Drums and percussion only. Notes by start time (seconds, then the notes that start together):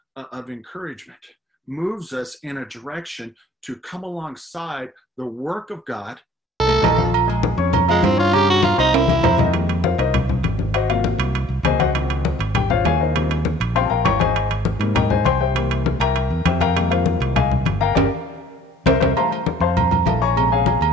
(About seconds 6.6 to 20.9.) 6.69 high conga, low agogo
6.84 high conga, low timbale, low agogo
6.98 high conga
7.14 high conga, low agogo
7.29 high conga, low agogo
7.43 high conga
7.58 high conga
7.73 high conga, low conga, low agogo
7.88 high conga, low agogo
8.03 high conga, low timbale, low agogo
8.33 high conga, low agogo
8.48 high conga
8.63 high conga, low agogo
8.79 low agogo
8.93 high conga, high timbale
9.08 high conga, low agogo
9.23 low conga, low timbale, low agogo
9.38 low conga, low timbale
9.54 high conga, high timbale
9.69 high conga, high timbale
9.84 high conga
9.99 high conga, high timbale
10.14 high conga, low conga, high timbale
10.29 high conga, low conga
10.44 high conga, high timbale
10.59 high conga
10.74 high conga, high timbale
10.89 high conga, high timbale
11.04 high conga
11.20 high timbale
11.35 high conga, high timbale
11.50 high conga
11.65 high conga, high timbale
11.80 high conga, high timbale
11.95 high conga, high timbale
12.10 high conga, high timbale
12.25 high conga
12.40 high conga, high timbale
12.55 high conga, low conga, high timbale
12.70 high conga, low conga
12.85 high conga, high timbale, low timbale
13.15 high conga, high timbale
13.31 high conga, high timbale
13.45 high conga
13.61 high timbale
13.76 high conga, high timbale
13.91 high conga
14.05 high conga, high timbale, low timbale
14.20 high conga, high timbale
14.35 high conga, high timbale
14.51 high conga, high timbale
14.65 high conga
14.80 high conga, high timbale
14.96 high conga, low conga, high timbale
15.10 high conga, low conga
15.26 high conga, high timbale
15.56 high conga, high timbale
15.71 high conga, high timbale
15.86 high conga
16.01 high timbale
16.16 high conga, high timbale
16.31 high conga
16.45 high conga, high timbale
16.61 high conga, high timbale
16.76 high conga, high timbale
16.91 high conga, high timbale
17.06 high conga
17.21 high conga, high timbale
17.36 high conga, low conga, high timbale
17.51 high conga, low conga
17.66 high conga, high timbale
17.96 high conga, high timbale
18.86 high conga, high timbale
19.01 high conga, high timbale
19.16 high conga, low agogo
19.31 high conga, low agogo
19.46 high conga
19.62 high conga
19.77 high conga, low conga, low agogo
19.91 high conga, low conga, low agogo
20.06 high conga, low timbale, low agogo
20.36 high conga, low agogo
20.51 high conga
20.66 high conga, low agogo
20.82 low agogo